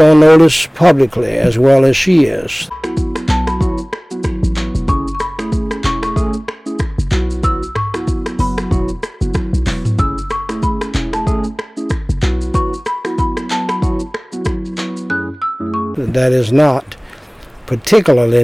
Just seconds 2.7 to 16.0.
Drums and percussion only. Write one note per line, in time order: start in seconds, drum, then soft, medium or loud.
2.83 finger snap medium
2.83 cross-stick medium
2.83 shaker soft
2.97 kick medium
2.97 shaker medium
3.16 finger snap medium
3.16 cross-stick medium
3.16 shaker medium
3.28 clap loud
3.28 shaker medium
3.47 finger snap medium
3.47 cross-stick loud
3.47 shaker soft
3.61 kick loud
3.61 shaker medium
3.78 shaker medium
3.93 finger snap medium
3.93 cross-stick loud
4.11 shaker medium
4.24 finger snap medium
4.24 kick medium
4.24 cross-stick medium
4.24 shaker medium
4.44 shaker medium
4.56 clap loud
4.56 shaker soft
4.75 shaker medium
4.88 kick loud
4.88 shaker medium
5.08 shaker medium
5.20 finger snap medium
5.20 cross-stick loud
5.20 shaker medium
5.39 finger snap medium
5.39 cross-stick medium
5.39 shaker soft
5.52 kick medium
5.52 shaker medium
5.71 finger snap medium
5.71 cross-stick loud
5.71 shaker medium
5.84 clap loud
5.84 shaker medium
6.03 finger snap medium
6.03 cross-stick medium
6.03 shaker soft
6.16 kick loud
6.16 shaker medium
6.33 shaker medium
6.48 finger snap medium
6.48 cross-stick medium
6.66 shaker medium
6.79 finger snap medium
6.79 kick loud
6.79 cross-stick medium
6.79 shaker medium
6.99 shaker medium
7.11 clap medium
7.11 shaker medium
7.31 shaker medium
7.44 kick loud
7.44 shaker medium
7.63 shaker medium
7.75 finger snap medium
7.75 cross-stick medium
7.75 mid tom medium
7.94 finger snap medium
7.94 cross-stick loud
7.94 shaker medium
8.08 kick loud
8.08 shaker medium
8.26 finger snap medium
8.26 cross-stick medium
8.26 shaker medium
8.39 open hi-hat medium
8.39 shaker medium
8.58 finger snap medium
8.58 cross-stick loud
8.58 shaker soft
8.71 kick loud
8.71 shaker medium
8.89 shaker medium
9.03 finger snap medium
9.03 cross-stick loud
9.03 shaker medium
9.21 shaker medium
9.34 finger snap medium
9.34 kick medium
9.34 cross-stick medium
9.34 shaker medium
9.54 shaker medium
9.66 clap medium
9.66 open hi-hat medium
9.66 shaker medium
9.85 mid tom medium
9.85 shaker medium
9.99 kick loud
9.99 shaker medium
10.18 shaker medium
10.30 finger snap medium
10.30 cross-stick medium
10.30 shaker medium
10.49 finger snap medium
10.49 cross-stick medium
10.49 shaker soft
10.63 kick loud
10.63 shaker medium
10.81 finger snap medium
10.81 cross-stick loud
10.81 shaker medium
10.94 clap loud
10.94 shaker medium
11.13 finger snap medium
11.13 cross-stick loud
11.13 shaker soft
11.27 kick loud
11.27 shaker medium
11.44 shaker medium
11.59 finger snap medium
11.59 cross-stick medium
11.77 shaker medium
11.90 finger snap medium
11.90 kick loud
11.90 cross-stick medium
11.90 shaker medium
12.10 shaker medium
12.22 clap medium
12.22 shaker medium
12.41 shaker medium
12.54 kick loud
12.54 shaker medium
12.74 shaker medium
12.86 finger snap medium
12.86 cross-stick medium
12.86 shaker medium
13.05 finger snap medium
13.05 cross-stick loud
13.05 shaker soft
13.18 kick loud
13.18 shaker medium
13.37 finger snap medium
13.37 cross-stick medium
13.37 shaker medium
13.50 clap loud
13.50 shaker medium
13.69 finger snap medium
13.69 cross-stick medium
13.69 shaker soft
13.82 kick loud
13.82 shaker medium
14.00 shaker medium
14.14 finger snap medium
14.14 cross-stick loud
14.32 shaker medium
14.45 finger snap medium
14.45 kick medium
14.45 cross-stick loud
14.45 shaker medium
14.65 shaker medium
14.77 clap loud
14.77 shaker medium
14.97 shaker medium